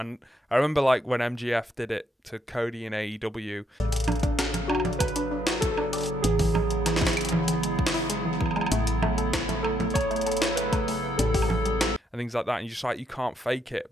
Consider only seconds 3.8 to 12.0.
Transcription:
Already playing: A1 C#3 A4
3.84 F#3
3.92 closed hi-hat
3.96 closed hi-hat
4.00 closed hi-hat
4.04 D4, closed hi-hat
4.08 closed hi-hat, low conga, high woodblock
4.12 closed hi-hat
4.16 closed hi-hat
4.19 D4, kick, closed hi-hat
4.23 closed hi-hat
4.39 F#4, snare, closed hi-hat, high woodblock
4.54 closed hi-hat, low conga
4.68 D4 E4 F#4, high woodblock
4.75 B3, high woodblock
4.80 high woodblock
4.85 D5, closed hi-hat, low conga
4.93 closed hi-hat
4.99 B4, kick, closed hi-hat, high woodblock
5.08 closed hi-hat
5.16 D4, closed hi-hat
5.31 D4
5.47 F#4, snare
5.61 A4, kick, closed hi-hat
5.77 D4, high woodblock
5.93 D5, closed hi-hat, open hi-hat
5.96 open hi-hat
5.98 open hi-hat
6.01 open hi-hat
6.03 open hi-hat
6.06 open hi-hat
6.22 A1 E3 G#4, closed hi-hat
6.39 E3, kick, open hi-hat
6.54 G#3 G#4, low conga, high woodblock
6.71 closed hi-hat
6.86 E3, snare, closed hi-hat, high woodblock
6.96 snare
7.01 E4, kick, closed hi-hat, low conga
7.05 snare, closed hi-hat
7.09 closed hi-hat
7.13 closed hi-hat
7.17 closed hi-hat, high woodblock
7.21 closed hi-hat
7.25 closed hi-hat
7.29 E3, closed hi-hat, low conga
7.36 G#4
7.48 E3, closed hi-hat
7.63 G#3, closed hi-hat
7.79 kick
7.87 snare
7.94 E4, open hi-hat
8.10 G#3, closed hi-hat
8.25 E3
8.40 E3, kick, high woodblock
8.46 high woodblock
8.51 high woodblock
8.56 G#3, high woodblock
8.61 high woodblock
8.66 high woodblock
8.72 A1 A3, closed hi-hat
8.87 closed hi-hat
9.02 A3, low conga, high woodblock
9.18 A4, closed hi-hat
9.33 kick, snare, closed hi-hat, high woodblock
9.49 A3, closed hi-hat, low conga
9.63 A3 A4, high woodblock
9.80 A3 A4, closed hi-hat, low conga
9.90 C#5, closed hi-hat
9.95 kick, closed hi-hat, high woodblock
10.01 closed hi-hat
10.11 A3, closed hi-hat
10.16 closed hi-hat
10.21 closed hi-hat
10.26 A4, closed hi-hat
10.32 closed hi-hat
10.37 closed hi-hat
10.42 snare
10.56 A3 B4, closed hi-hat
10.73 A3, kick, closed hi-hat, high woodblock
10.88 A3, open hi-hat
11.18 A1 G3 A4, closed hi-hat
11.34 G4, kick, open hi-hat
11.42 high woodblock
11.49 A4, low conga
11.65 G3, closed hi-hat
11.81 G3, snare, closed hi-hat, high woodblock

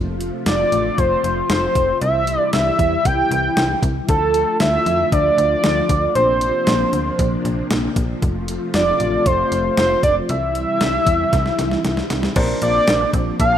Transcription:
Already playing: F1 C3 F3 A3 F4
0.21 closed hi-hat
0.46 F1 D5, snare, closed hi-hat
0.72 A1, closed hi-hat
0.98 F1 C5, kick, closed hi-hat
1.24 F1, closed hi-hat
1.50 F1 C5, snare, closed hi-hat
1.75 F1, kick, closed hi-hat
2.01 C2 E3 G3 E4 E5, closed hi-hat
2.27 closed hi-hat
2.53 C2 E5, snare, closed hi-hat
2.79 E2, kick, closed hi-hat
3.05 C2 G5, kick, closed hi-hat
3.31 C2, closed hi-hat
3.57 C2, snare, closed hi-hat
3.83 C2, kick, closed hi-hat
4.08 D2 D3 F3 A3 F4 A4, kick, closed hi-hat
4.34 closed hi-hat
4.60 D2 E5, snare, closed hi-hat
4.86 F2, closed hi-hat
5.12 D2 D5, kick, closed hi-hat
5.38 D2, closed hi-hat
5.64 D2, snare, closed hi-hat
5.89 D2, kick, closed hi-hat
6.15 A#1 C3 A#3 D4 C5, closed hi-hat
6.41 closed hi-hat
6.67 A#1, snare, closed hi-hat
6.93 D2, closed hi-hat
7.19 A#1, kick, closed hi-hat
7.45 A#1, closed hi-hat
7.71 A#1, snare, closed hi-hat
7.96 A#1, kick, closed hi-hat
8.22 F1 A3 F4, kick, closed hi-hat
8.48 closed hi-hat
8.74 F1 D5, snare, closed hi-hat
9.00 A1, closed hi-hat
9.26 F1 C5, kick, closed hi-hat
9.52 F1, closed hi-hat
9.77 F1 C5, snare, closed hi-hat
10.03 F1 D5, kick, closed hi-hat
10.29 C2 C3 E3 G3 E4 E5, closed hi-hat
10.55 closed hi-hat
10.81 C2, snare, closed hi-hat
11.07 E2, kick, closed hi-hat
11.33 C2, kick, snare, closed hi-hat
11.46 snare
11.59 C2, snare, closed hi-hat
11.71 snare
11.85 C2, snare, closed hi-hat
11.97 snare
12.10 C2, snare, closed hi-hat
12.23 snare
12.36 A#1 C3 F3 A#3 D4 A#4 C5, kick, closed hi-hat, crash
12.62 A#1 F4 D5, closed hi-hat
12.75 F4
12.87 A#1, snare, closed hi-hat
13.01 D4
13.13 A#1 C4, kick, closed hi-hat
13.40 A#1 D4 F5, kick, closed hi-hat
13.53 D4

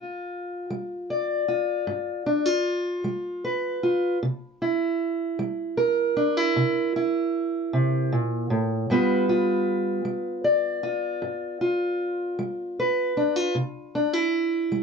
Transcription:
Already playing: G2 F4
0.70 G3
1.10 D5
1.48 F4
1.87 G2
2.26 D4
2.45 F4
3.04 G3
3.44 B4
3.83 F4
4.23 C3
4.62 E4
5.39 G3
5.77 A#4
6.17 D4
6.37 E4
6.56 C3
6.96 E4
7.73 C3
8.12 A#2
8.50 A2
8.90 G2 G3 B3 F4 B4
9.29 F4
10.05 G3
10.44 D5
10.83 F4
11.22 G2
11.61 F4
12.39 G3
12.80 B4
13.17 D4
13.36 F4
13.55 C3
13.95 D4
14.13 E4
14.72 G3

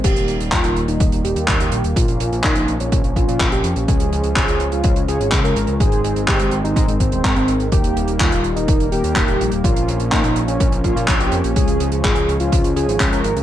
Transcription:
0.04 D#1 D#3 G3 A#3 G4, kick, closed hi-hat, crash
0.16 D#1, closed hi-hat
0.28 D#1, closed hi-hat
0.40 D#1, closed hi-hat
0.52 D#2 F4, kick, clap, closed hi-hat
0.64 D#1, closed hi-hat
0.76 D#1, closed hi-hat
0.88 D#1 D#4, closed hi-hat
1.00 D#1, kick, closed hi-hat
1.12 D#1, closed hi-hat
1.24 D#1 G4, closed hi-hat
1.36 D#2, closed hi-hat
1.48 D#1, kick, clap, closed hi-hat
1.60 D#1 G4, closed hi-hat
1.72 A#1, closed hi-hat
1.84 D#1, closed hi-hat
1.96 A#1 F3 C#4 F4, kick, closed hi-hat
2.08 A#1, closed hi-hat
2.20 A#1, closed hi-hat
2.33 A#1, closed hi-hat
2.44 A#2 D#4, kick, clap, closed hi-hat
2.55 A#1, closed hi-hat
2.68 A#1, closed hi-hat
2.80 A#1 C#4, closed hi-hat
2.92 A#1, kick, closed hi-hat
3.04 A#1, closed hi-hat
3.16 A#1 F4, kick, closed hi-hat
3.28 A#2, closed hi-hat
3.40 A#1, kick, clap, closed hi-hat
3.52 A#1 G4, closed hi-hat
3.64 F2, closed hi-hat
3.76 A#1, closed hi-hat
3.88 C#2 G#3 C#4 F4 G#4 C#5, kick, closed hi-hat
4.00 C#2, closed hi-hat
4.12 C#2, closed hi-hat
4.24 C#2, closed hi-hat
4.36 G#1 G#4, kick, clap, closed hi-hat
4.48 C#2, closed hi-hat
4.60 C#2, closed hi-hat
4.72 C#2 F4, closed hi-hat
4.84 C#2, kick, closed hi-hat
4.96 C#2, closed hi-hat
5.08 C#2 G#3 C#4 F4 G#4 C#5, closed hi-hat
5.20 G#1, closed hi-hat
5.32 C#2, kick, clap, closed hi-hat
5.44 C#2 A#4, closed hi-hat
5.56 G#1, closed hi-hat
5.67 C#2, closed hi-hat
5.80 G#1 D#3 G#3 C4 D#4 G#4 C5, kick, closed hi-hat
5.92 G#1, closed hi-hat
6.04 G#1, closed hi-hat
6.16 G#1, closed hi-hat
6.28 G#2 G4, kick, clap, closed hi-hat
6.39 G#1, closed hi-hat
6.51 G#1, closed hi-hat
6.64 G#1 D#4, closed hi-hat
6.76 G#2, kick, closed hi-hat
6.88 G#1, closed hi-hat
7.00 G#1 C4, kick, closed hi-hat
7.12 D#1 G#3 C4 D#4 C5, closed hi-hat
7.24 G#2 G#3 C4 D#4 A#4, kick, clap, closed hi-hat
7.36 G#1 C4, closed hi-hat
7.48 G#1, closed hi-hat
7.60 G#1, closed hi-hat
7.72 D#1 G3 A#3 D#4 G4 A#4, kick, closed hi-hat
7.84 D#1, closed hi-hat
7.96 D#1, closed hi-hat
8.08 D#1, closed hi-hat
8.20 D#2 F4, kick, clap, closed hi-hat
8.32 D#1, closed hi-hat
8.44 D#1, closed hi-hat
8.56 D#1 D#4, closed hi-hat
8.68 D#1, kick, closed hi-hat
8.80 D#1, closed hi-hat
8.92 D#1 G3 A#3 D#4 G4 A#4, closed hi-hat
9.04 D#2, closed hi-hat
9.16 D#1, kick, clap, closed hi-hat
9.28 D#1 G4, closed hi-hat
9.40 A#1, closed hi-hat
9.52 D#1, closed hi-hat
9.64 A#1 F3 A#3 C#4 F4 C#5, kick, closed hi-hat
9.76 A#1, closed hi-hat
9.88 A#1, closed hi-hat
10.00 A#1, closed hi-hat
10.12 A#2 D#4, kick, clap, closed hi-hat
10.24 A#1, closed hi-hat
10.36 A#1, closed hi-hat
10.48 A#1 C#4, closed hi-hat
10.60 A#1, kick, closed hi-hat
10.72 A#1, closed hi-hat
10.84 A#1 A#3 C#4 F4 C#5, kick, closed hi-hat
10.96 A#2, closed hi-hat
11.08 A#1, kick, clap, closed hi-hat
11.20 A#1 G4, closed hi-hat
11.32 F2, closed hi-hat
11.44 A#1, closed hi-hat
11.56 C#2 F3 G#3 C#4 F4 G#4 C#5, kick, closed hi-hat
11.68 C#2, closed hi-hat
11.80 C#2, closed hi-hat
11.92 C#2, closed hi-hat
12.04 G#1 G#4, kick, clap, closed hi-hat
12.16 C#2, closed hi-hat
12.28 C#2, closed hi-hat
12.40 C#2 F4, closed hi-hat
12.52 C#2, kick, closed hi-hat
12.64 C#2, closed hi-hat
12.76 C#2 G#3 C#4 F4 G#4 C#5, closed hi-hat
12.88 G#1, closed hi-hat
13.00 C#2, kick, clap, closed hi-hat
13.12 C#2 A#4, closed hi-hat
13.24 G#1, closed hi-hat
13.36 C#2, closed hi-hat

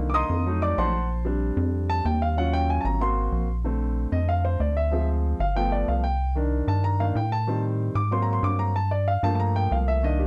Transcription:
Already playing: C2 D3 D#3 A#3
0.10 D6
0.14 D#5 A#5 C6 D#6
0.30 F2
0.46 F#3 A3 D#4
0.62 D5 D6
0.78 A#1 C5 F#5 A5 C6
1.25 G3 C4 D4
1.57 F2
1.90 A5
2.05 D#2 G5
2.22 F5
2.37 F#3 C#4 F4 F#5
2.53 G5
2.70 G#5
2.81 G#1 A5
2.85 A#5
3.01 A#3 C4 F#4 C6
3.32 A#1
3.64 D3 A3 C4
4.12 F2 D#5
4.29 F5
4.45 C5
4.60 D2 D5
4.77 E5
4.92 F3 G#3 C4
5.39 G1 F5
5.56 F3 A3 B3 G5
5.72 D5
5.88 C2 F5
6.04 G5
6.35 D#3 D4 A#4
6.67 G2 A5
6.84 A#5
7.00 D#3 A#3 D4 F5
7.15 A2 G5
7.32 A5
7.47 D#3 G3 C4
7.95 G#2 D6
8.11 F#3 A#3 C4 C6
8.22 A#5
8.33 C6
8.43 G2 D6
8.59 A#5
8.76 A5
8.91 D5
9.08 F5
9.23 G2 F3 A3 A#3 A5
9.35 A5
9.40 A#5
9.56 G5
9.71 C2 F5
9.88 E5
10.03 D#3 A#3 D4 D#5
10.20 G4

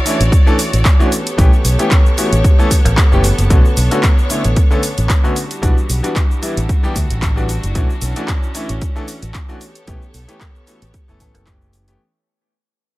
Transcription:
Already playing: E4 F#4 C#5 D5
0.05 E3 A3 C#4 D4 E4, open hi-hat, cabasa
0.20 A1, closed hi-hat, cabasa
0.32 kick, closed hi-hat, cabasa
0.46 E3 A3 C#4 D4 A4, cabasa
0.59 open hi-hat, cabasa
0.73 A1, closed hi-hat, cabasa
0.85 kick, clap, closed hi-hat, cabasa
0.99 E3 A3 C#4 D4 F#4, cabasa
1.12 B3 G4 A4 C#5, open hi-hat, cabasa
1.27 closed hi-hat, cabasa
1.38 B1 E3 A3 B3 C#4 G4, kick, closed hi-hat, cabasa
1.53 cabasa
1.65 B1, open hi-hat, cabasa
1.79 E3 A3 B3 C#4 G4, closed hi-hat, cabasa
1.91 kick, clap, closed hi-hat, cabasa
2.06 cabasa
2.17 E3 A3 B3 C#4 F#4, open hi-hat, cabasa
2.32 A1, closed hi-hat, cabasa
2.44 kick, closed hi-hat, cabasa
2.58 E3 A3 B3 C#4 A4, cabasa
2.71 kick, open hi-hat, cabasa
2.85 A1, closed hi-hat, cowbell, cabasa
2.97 kick, clap, closed hi-hat, cabasa
3.11 F#1 E3 A3 B3 C#4 G4, cabasa
3.24 open hi-hat, cabasa
3.38 F#1, closed hi-hat, cabasa
3.50 B1 D3 A3 B3 C#4 D4 F#4 C#5, kick, closed hi-hat, cabasa
3.65 cabasa
3.77 B1, open hi-hat, cabasa
3.91 D3 A3 B3 C#4 F#4, closed hi-hat, cabasa
4.03 kick, clap, closed hi-hat, cabasa
4.18 cabasa
4.29 D3 A3 B3 C#4 E4, open hi-hat, cabasa
4.44 A1, closed hi-hat, cabasa
4.56 kick, closed hi-hat, cabasa
4.70 D3 A3 B3 C#4 A4, cabasa
4.83 open hi-hat, cabasa
4.98 A1, closed hi-hat, cabasa
5.09 kick, clap, closed hi-hat, cabasa
5.24 D3 A3 B3 C#4 F#4, cabasa
5.36 G3 D4 E4 F#4, open hi-hat, cabasa
5.51 closed hi-hat, cabasa
5.62 B1 E3 G3 B3 D4 F#4, kick, closed hi-hat, cabasa
5.78 cabasa
5.90 B1, open hi-hat, cabasa
6.03 E3 G3 B3 D4 F#4, closed hi-hat, cabasa
6.16 kick, clap, closed hi-hat, cabasa
6.31 cabasa
6.42 E3 G3 B3 D4 E4, open hi-hat, cabasa
6.57 A1, closed hi-hat, cabasa
6.69 kick, closed hi-hat, cabasa
6.83 E3 G3 B3 D4 G4, cabasa
6.96 D2, kick, open hi-hat, cabasa
7.10 A1, closed hi-hat, cabasa
7.22 kick, clap, closed hi-hat, cabasa
7.36 E3 G3 B3 D4 F#4, cabasa
7.49 open hi-hat, cabasa
7.63 F#1, closed hi-hat, cabasa
7.75 B1 E3 A3 C#4 D4 F#4, kick, closed hi-hat, cabasa
7.90 cabasa
8.02 B1, open hi-hat, cabasa
8.16 E3 A3 C#4 D4 F#4, closed hi-hat, cabasa
8.28 kick, clap, closed hi-hat, cabasa
8.43 cabasa
8.55 E3 A3 C#4 D4 E4, open hi-hat, cabasa
8.69 A1, closed hi-hat, cabasa
8.82 kick, closed hi-hat, cabasa
8.96 E3 A3 C#4 D4 A4, cabasa
9.08 open hi-hat, cabasa
9.23 A1, closed hi-hat, cabasa
9.34 kick, clap, closed hi-hat, cabasa
9.49 E3 A3 C#4 D4 F#4, cabasa
9.61 B3 G4 A4 C#5, open hi-hat, cabasa
9.75 closed hi-hat, cabasa
9.87 B1 E3 A3 B3 C#4 G4, kick, closed hi-hat, cabasa
10.02 cabasa
10.14 B1, open hi-hat, cabasa
10.28 E3 A3 B3 C#4 G4, closed hi-hat, cabasa
10.41 kick, clap, closed hi-hat, cowbell, cabasa
10.56 cabasa
10.67 E3 A3 B3 C#4 F#4, open hi-hat, cabasa
10.82 A1, closed hi-hat, cabasa
10.94 kick, closed hi-hat, cabasa
11.08 F#1 E3 A3 B3 C#4 A4, cabasa
11.20 A1 E3 A3 B3 C#4 A4, kick, open hi-hat, cabasa
11.35 F#1, closed hi-hat, cowbell, cabasa
11.47 E3 A3 B3 C#4 G4, kick, clap, closed hi-hat, cabasa
11.62 cabasa
11.73 open hi-hat, cabasa
11.88 E3 A3 B3 C#4 G4, closed hi-hat, cabasa

